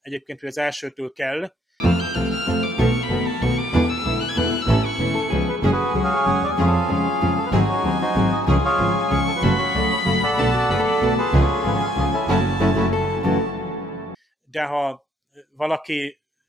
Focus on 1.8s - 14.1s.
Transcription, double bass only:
1.83 1.97 F2 loud
2.15 2.29 C2 medium
2.47 2.60 F2 medium
2.78 2.92 B1 loud
3.09 3.23 F#1 medium
3.42 3.55 B1 medium
3.74 3.87 E2 loud
4.05 4.18 B1 medium
4.36 4.50 E2 medium
4.67 4.81 A1 loud
4.99 5.13 E1 medium
5.31 5.44 C#2 medium
5.63 5.76 F#1 medium
5.94 6.08 C#2 medium
6.26 6.39 F#1 medium
6.42 6.57 D#2 medium
6.58 6.71 F2 loud
6.90 7.03 F2 medium
7.21 7.35 F2 medium
7.52 7.66 G#1 medium
7.84 7.97 D#2 medium
8.15 8.29 G#1 medium
8.47 8.61 C#2 loud
8.79 8.93 G#1 medium
9.11 9.24 C#2 medium
9.43 9.56 F#1 medium
9.75 9.88 C#2 medium
10.07 10.20 F#1 medium
10.23 10.38 A1 medium
10.38 10.52 B1 loud
10.70 10.83 F#1 medium
11.01 11.15 B1 medium
11.33 11.46 C#2 loud
11.65 11.78 G#1 medium
11.97 12.10 C#2 medium
12.28 12.40 F#1 loud
12.60 12.72 F#1 loud
12.77 12.88 F#1 medium
13.24 13.37 F#1 medium

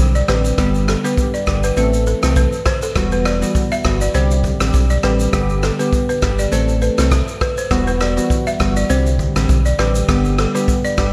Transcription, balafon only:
0.15 0.24 D5 medium
0.28 0.40 B4 medium
0.88 0.99 A4 medium
1.04 1.14 B4 medium
1.34 1.43 D5 medium
1.64 1.73 B4 medium
1.77 1.88 B4 medium
2.07 2.18 A4 medium
2.37 2.48 B4 medium
2.66 2.78 C5 medium
2.83 2.92 A4 medium
3.12 3.21 B4 medium
3.26 3.37 D5 medium
3.72 3.81 E5 medium
4.01 4.11 D5 medium
4.15 4.35 C5 medium
4.90 5.00 D5 medium
5.04 5.15 B4 medium
5.63 5.74 A4 medium
5.79 5.89 B4 medium
6.09 6.18 B4 medium
6.39 6.48 D5 medium
6.52 6.64 C5 medium
6.82 6.93 B4 medium
7.12 7.23 A4 medium
7.41 7.53 B4 medium
7.58 7.67 C5 medium
7.87 7.97 B4 medium
8.01 8.12 D5 medium
8.47 8.56 E5 medium
8.77 8.86 D5 medium
8.90 9.10 C5 medium
9.66 9.75 D5 medium
9.79 9.90 B4 medium
10.39 10.50 A4 medium
10.55 10.64 B4 medium
10.85 10.94 D5 medium

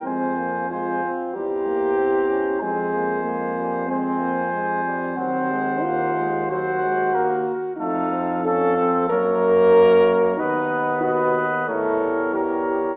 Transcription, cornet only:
0.06 0.70 G#5 soft
0.71 1.12 G#5 soft
1.36 2.58 A#5 soft
2.61 3.87 G#5 soft
3.91 5.15 G#5 medium
5.17 6.46 F#5 medium
6.50 7.48 F#5 medium
7.78 8.41 F5 medium
8.46 9.12 F5 medium
9.11 10.38 C#5 medium
10.39 11.02 D#5 soft
11.03 11.70 D#5 medium
11.68 12.33 C#5 medium
12.34 12.97 C#5 soft

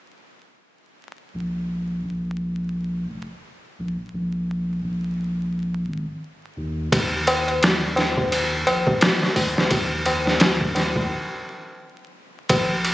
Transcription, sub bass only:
1.34 2.01 A#1 medium
2.04 3.06 A#1 medium
3.08 3.26 F1 medium
3.79 3.97 A#1 medium
4.13 4.80 A#1 medium
4.83 5.85 A#1 medium
5.87 6.06 G#1 medium
6.57 6.88 D#2 medium
6.92 7.59 D#2 medium
7.62 8.64 D#2 medium
8.66 8.84 A#1 medium
9.36 9.54 D#2 medium
9.71 10.38 D#2 loud
10.41 11.11 D#2 loud
12.50 12.93 A#1 medium

